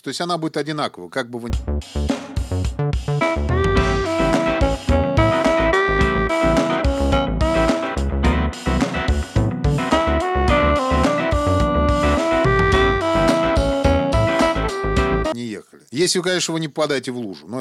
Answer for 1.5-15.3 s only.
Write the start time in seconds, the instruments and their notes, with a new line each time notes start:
1.53 kick, closed hi-hat
1.67 analog synth bass D2
1.82 open hi-hat
1.95 analog synth bass D2
2.09 snare, closed hi-hat
2.36 analog synth bass F#2, kick, open hi-hat
2.51 analog synth bass F#2
2.65 kick, closed hi-hat
2.79 analog synth bass D3
2.93 kick, open hi-hat
3.08 analog synth bass D3
3.21 tenor saxophone E4, snare
3.36 analog synth bass D2
3.49 analog synth bass E2, tenor saxophone G4, mid tom
3.64 analog synth bass G#1, floor tom
3.75 analog synth bass A1, reed electric piano C#3 E3 G3 B3, clean electric guitar C#4 G4 B4 E5, kick, crash
4.04 tenor saxophone E4, muted clean electric guitar stroke, open hi-hat
4.19 analog synth bass G1, reed electric piano C#3 E3 G3 B3, clean electric guitar C#4 G4 B4 E5
4.32 muted clean electric guitar stroke, snare, clap, closed hi-hat
4.46 analog synth bass A1, clean electric guitar C#4 G4 B4 E5
4.60 analog synth bass A1, tenor saxophone C#4, muted clean electric guitar stroke, kick, open hi-hat
4.75 muted clean electric guitar stroke
4.88 analog synth bass E2, reed electric piano C3 E3 G3 B3, tenor saxophone C#4, muted clean electric guitar stroke, kick, closed hi-hat
4.95 reed electric piano C#3
5.04 muted clean electric guitar stroke
5.17 analog synth bass A2, tenor saxophone E4, kick, open hi-hat
5.32 clean electric guitar C#4 G4 B4 E5
5.44 analog synth bass A1, tenor saxophone E4, muted clean electric guitar stroke, snare, clap, closed hi-hat
5.58 analog synth bass A1, clean electric guitar C#4 G4 B4 E5
5.71 tenor saxophone G4, muted clean electric guitar stroke, closed hi-hat
5.86 analog synth bass G#1, muted clean electric guitar stroke
5.99 reed electric piano C#3 E3 G3 A3, clean electric guitar C#4 G4 B4 E5, kick, closed hi-hat
6.15 analog synth bass A1
6.26 tenor saxophone E4, muted clean electric guitar stroke, open hi-hat
6.41 analog synth bass A1, reed electric piano C#3 E3 G3 B3, clean electric guitar C#4 G4 B4 E5
6.54 muted clean electric guitar stroke, snare, clap, closed hi-hat
6.70 clean electric guitar C#4 G4 B4 E5
6.83 analog synth bass C#2, tenor saxophone C#4, muted clean electric guitar stroke, kick, open hi-hat
6.98 analog synth bass C#2, muted clean electric guitar stroke
7.11 reed electric piano C#3 E3 G3 B3, tenor saxophone C#4, muted clean electric guitar stroke, kick, closed hi-hat
7.27 analog synth bass A1, muted clean electric guitar stroke
7.41 tenor saxophone E4, kick, open hi-hat
7.54 analog synth bass A1, clean electric guitar C#4 G4 B4 E5
7.67 muted clean electric guitar stroke, snare, clap, closed hi-hat
7.82 clean electric guitar C#4 G4 B4 E5
7.96 analog synth bass C#2, muted clean electric guitar stroke, closed hi-hat
8.10 analog synth bass C#2, muted clean electric guitar stroke
8.23 analog synth bass D2, reed electric piano C3 E3 F#3 B3, clean electric guitar C4 F#4 B4 E5, kick, closed hi-hat
8.52 muted clean electric guitar stroke, open hi-hat
8.66 analog synth bass C2, reed electric piano C3 E3 F#3 B3, clean electric guitar C4 F#4 B4 E5
8.79 muted clean electric guitar stroke, snare, clap, closed hi-hat
8.94 analog synth bass D2, clean electric guitar C4 F#4 B4 E5
9.08 analog synth bass D2, muted clean electric guitar stroke, kick, open hi-hat
9.23 muted clean electric guitar stroke
9.35 analog synth bass A2, reed electric piano C3 E3 F#3 B3, muted clean electric guitar stroke, kick, closed hi-hat
9.51 muted clean electric guitar stroke
9.64 analog synth bass D3, kick, open hi-hat
9.78 clean electric guitar C4 F#4 B4 E5
9.92 analog synth bass D2, tenor saxophone E4, snare, clap, closed hi-hat
10.07 analog synth bass D2, clean electric guitar C4 F#4 B4 E5
10.20 tenor saxophone F#4, closed hi-hat
10.35 analog synth bass C#2, muted clean electric guitar stroke
10.48 reed electric piano C3 E3 F#3 B3, clean electric guitar C4 F#4 B4 E5, tenor saxophone D4, kick, closed hi-hat
10.62 analog synth bass D2
10.76 tenor saxophone C4, muted clean electric guitar stroke, open hi-hat
10.90 analog synth bass D2, reed electric piano C3 E3 F#3 B3, clean electric guitar C4 F#4 B4 E5
11.04 tenor saxophone D4, muted clean electric guitar stroke, snare, clap, closed hi-hat
11.18 clean electric guitar C4 F#4 B4 E5, tenor saxophone E4
11.31 analog synth bass F#2, tenor saxophone D4, kick, open hi-hat
11.46 analog synth bass F#2, muted clean electric guitar stroke
11.60 reed electric piano C3 E3 F#3 A#3, muted clean electric guitar stroke, kick, closed hi-hat
11.67 reed electric piano B3
11.75 analog synth bass D2, muted clean electric guitar stroke
11.89 kick, open hi-hat
12.03 analog synth bass D2, clean electric guitar C4 F#4 B4 E5
12.16 tenor saxophone E4, muted clean electric guitar stroke, snare
12.31 analog synth bass A1, clean electric guitar C4 F#4 B4 E5
12.45 analog synth bass A1, tenor saxophone G4, muted clean electric guitar stroke, mid tom
12.59 muted clean electric guitar stroke, floor tom
12.72 analog synth bass A1, reed electric piano C#3 E3 G3 B3, clean electric guitar C#4 G4 B4 E5, tenor saxophone G4, kick, closed hi-hat, tambourine
13.01 tenor saxophone E4, muted clean electric guitar stroke, open hi-hat
13.14 analog synth bass G1, reed electric piano C#3 E3 G3 B3, clean electric guitar C#4 G4 B4 E5
13.28 muted clean electric guitar stroke, snare, clap, closed hi-hat, tambourine
13.43 analog synth bass A1, clean electric guitar C#4 G4 B4 E5
13.56 analog synth bass A1, tenor saxophone C#4, muted clean electric guitar stroke, kick, open hi-hat, tambourine
13.72 muted clean electric guitar stroke
13.84 analog synth bass E2, reed electric piano C#3 E3 G3 B3, tenor saxophone C#4, muted clean electric guitar stroke, kick, closed hi-hat, tambourine
13.99 muted clean electric guitar stroke
14.12 analog synth bass A2, tenor saxophone E4, kick, open hi-hat, tambourine
14.27 clean electric guitar C#4 G4 B4 E5
14.40 analog synth bass A1, tenor saxophone E4, muted clean electric guitar stroke, snare, clap, closed hi-hat, tambourine
14.55 analog synth bass A1, clean electric guitar C#4 G4 B4 E5
14.63 tenor saxophone A4
14.68 tenor saxophone G4, muted clean electric guitar stroke, closed hi-hat, tambourine
14.84 analog synth bass G#1, muted clean electric guitar stroke
14.96 reed electric piano C#3 E3 G3 B3, clean electric guitar C#4 G4 B4 E5, kick, closed hi-hat, tambourine
15.11 analog synth bass A1
15.24 tenor saxophone E4, muted clean electric guitar stroke, open hi-hat, tambourine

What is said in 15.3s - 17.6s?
ни ехали. Если, конечно, вы не попадаете в лужу, но